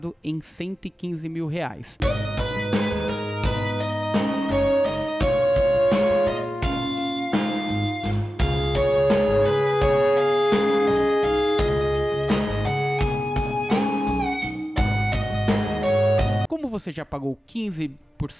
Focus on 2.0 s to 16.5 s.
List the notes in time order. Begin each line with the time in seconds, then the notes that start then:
2.02 G#1 D#4 F#4 D#5, kick, closed hi-hat
2.37 B4, kick, closed hi-hat
2.55 G#1
2.72 G#4, snare, closed hi-hat
2.90 D#2
3.08 G#2 A#4, closed hi-hat
3.43 B3 B4, kick, closed hi-hat
3.79 D#5, closed hi-hat
4.14 C#4, snare, closed hi-hat
4.49 F#1 C#5, snare, closed hi-hat
4.85 F#1 D#4 D#5, snare, closed hi-hat
5.20 A#1 F4 C#5, kick, closed hi-hat
5.56 kick, closed hi-hat
5.74 A#1
5.91 G#4 C#5, snare, closed hi-hat
6.09 F2
6.26 A#2 D#5, closed hi-hat
6.62 C#4 F5, kick, closed hi-hat
6.97 closed hi-hat
7.33 D#4 F5, snare, closed hi-hat
7.68 G#1, closed hi-hat
8.03 G#1 F4, snare, closed hi-hat
8.39 C#2 F4 G#4 F5, kick, closed hi-hat
8.75 C#5, kick, closed hi-hat
8.92 C#2
9.10 G#4, snare, closed hi-hat
9.27 G#1
9.45 C#3 B4, closed hi-hat
9.81 B3 C#5, kick, closed hi-hat
10.17 F5, closed hi-hat
10.52 C#4, snare, closed hi-hat
10.87 B1 D#5, closed hi-hat
11.23 B1 D#4 F5, closed hi-hat
11.58 C#2 F4 D#5, kick, closed hi-hat
11.94 closed hi-hat
12.12 C#2
12.29 G#4 D#5, snare, closed hi-hat
12.47 G#1
12.65 C#3 F#5, closed hi-hat
12.99 B3 G#5, kick, closed hi-hat
13.36 kick, closed hi-hat
13.70 C#4 G#5, snare, closed hi-hat
14.07 B1, closed hi-hat
14.26 F#5
14.42 B1 D#4, closed hi-hat
14.77 G#1 F#4 F#5, kick, closed hi-hat
15.12 D#5, kick, closed hi-hat
15.30 G#1
15.48 G#4, snare, closed hi-hat
15.66 D#2
15.83 G#2 C#5, closed hi-hat
16.19 B3 D#5, kick, closed hi-hat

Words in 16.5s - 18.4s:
Como você já pagou 15